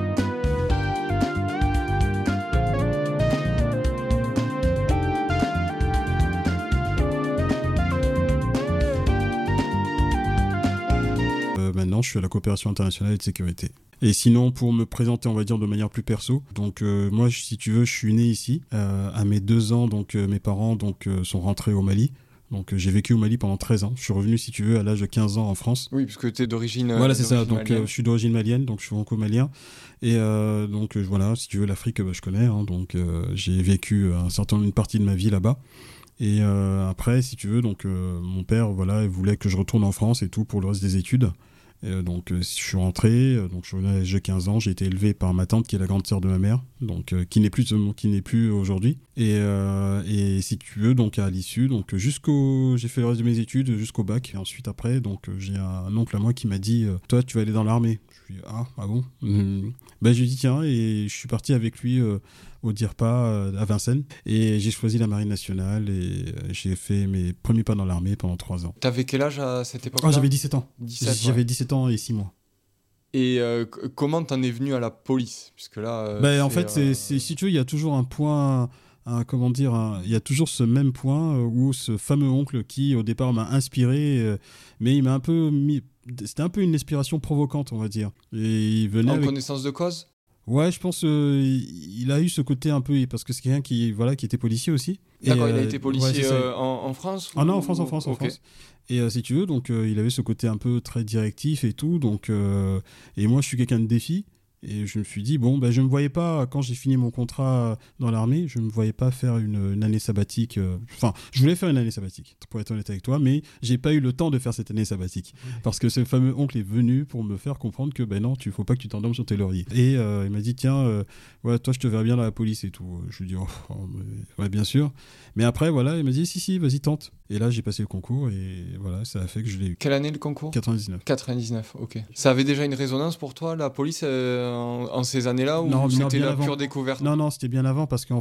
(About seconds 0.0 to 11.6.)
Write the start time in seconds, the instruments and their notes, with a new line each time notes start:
Already playing: fingered electric bass G2, analog synth pad D#3 G3 B3 F4, tine electric piano B3 D#4 F4 B4, analog synth lead D#5
0.17 fingered electric bass G2, analog synth lead B4, snare, clap, closed hi-hat
0.44 fingered electric bass D2, kick, snare, open hi-hat
0.57 fingered electric bass F1, snare
0.69 fingered electric bass G1, analog synth pad D3 G3 A#3 F4, tine electric piano D4 F4 G4 A#4, analog synth lead G5, kick, crash
0.83 closed hi-hat
0.96 closed hi-hat
1.09 fingered electric bass G1, analog synth lead F5, closed hi-hat
1.21 muted fingered electric bass stroke, snare, clap
1.35 fingered electric bass G2, closed hi-hat
1.48 analog synth lead G5, closed hi-hat
1.61 fingered electric bass G1, kick, closed hi-hat
1.74 kick, closed hi-hat
1.88 fingered electric bass G1, closed hi-hat
2.01 fingered electric bass G2, kick, closed hi-hat
2.14 closed hi-hat
2.26 fingered electric bass G2, analog synth lead F5, snare, clap
2.40 closed hi-hat
2.52 fingered electric bass A#1, analog synth pad C3 D3 G#3, tine electric piano D3 F4 G#4 C5, kick, closed hi-hat
2.67 fingered electric bass G#1, closed hi-hat
2.74 analog synth lead C#5
2.79 fingered electric bass A#1, analog synth lead D5, closed hi-hat
2.93 closed hi-hat
3.06 closed hi-hat
3.19 fingered electric bass A#1, analog synth lead D#5, snare, closed hi-hat
3.31 snare, clap
3.45 fingered electric bass A#1, closed hi-hat
3.58 fingered electric bass A#2, analog synth lead D5, kick, closed hi-hat
3.72 analog synth lead C5, closed hi-hat
3.84 kick, closed hi-hat
3.98 closed hi-hat
4.11 fingered electric bass A#2, kick, closed hi-hat
4.24 closed hi-hat
4.37 fingered electric bass A#2, analog synth lead C5, snare, clap
4.50 closed hi-hat
4.63 fingered electric bass F2, kick, snare, closed hi-hat
4.76 fingered electric bass G1, closed hi-hat
4.88 fingered electric bass F1, analog synth pad D#3 G3 A3 F4, tine electric piano D4 D#4 G4 A4, analog synth lead G5, kick, closed hi-hat
5.03 closed hi-hat
5.15 closed hi-hat
5.29 fingered electric bass F1, analog synth lead F5, snare, closed hi-hat
5.40 snare, clap
5.55 fingered electric bass F2, closed hi-hat
5.68 analog synth lead G5, closed hi-hat
5.81 fingered electric bass F1, kick, closed hi-hat
5.94 kick, closed hi-hat
6.07 fingered electric bass F1, closed hi-hat
6.20 fingered electric bass F2, kick, closed hi-hat
6.33 closed hi-hat
6.46 fingered electric bass F2, analog synth lead F5, snare, clap
6.59 closed hi-hat
6.72 fingered electric bass C2, kick, snare, closed hi-hat
6.85 fingered electric bass G1, snare, closed hi-hat
6.97 fingered electric bass F1, analog synth pad C3 D3 G#3 A#3, tine electric piano D3 C4 F4 G#4, analog synth lead D5, kick, closed hi-hat
7.11 closed hi-hat
7.24 closed hi-hat
7.38 fingered electric bass F1, analog synth lead D#5, snare, closed hi-hat
7.50 snare, clap
7.64 fingered electric bass F1, closed hi-hat
7.77 fingered electric bass F2, analog synth lead F5, kick, closed hi-hat
7.90 analog synth lead C5, snare, closed hi-hat
8.03 kick, closed hi-hat
8.16 fingered electric bass F2, closed hi-hat
8.29 fingered electric bass D2, kick, closed hi-hat
8.41 fingered electric bass A#1, closed hi-hat
8.54 tine electric piano C4 D4 F4 G#4, analog synth lead D5, snare, clap
8.67 fingered electric bass F2, closed hi-hat
8.80 kick, snare, open hi-hat
8.94 fingered electric bass F1, snare, closed hi-hat
9.06 fingered electric bass G1, analog synth pad D3 G3 F4, tine electric piano A#3 D4 F4 G4, analog synth lead G5, kick, closed hi-hat
9.20 closed hi-hat
9.32 closed hi-hat
9.46 fingered electric bass G1, analog synth lead A#5, snare, closed hi-hat
9.59 snare, clap
9.71 fingered electric bass G2, closed hi-hat
9.85 analog synth lead A#5, closed hi-hat
9.98 fingered electric bass G1, kick, closed hi-hat
10.11 analog synth lead G5, kick, closed hi-hat
10.24 fingered electric bass G1, closed hi-hat
10.38 fingered electric bass G2, kick, closed hi-hat
10.50 analog synth lead F5, closed hi-hat
10.64 fingered electric bass G2, analog synth lead F5, snare, clap
10.77 closed hi-hat
10.88 fingered electric bass A#1, analog synth pad C3 G#3 D4, tine electric piano C4 D4 F4 G#4, kick, crash
11.03 fingered electric bass G#1, snare, closed hi-hat
11.16 fingered electric bass A#1, analog synth lead A#5, closed hi-hat
11.29 closed hi-hat
11.42 closed hi-hat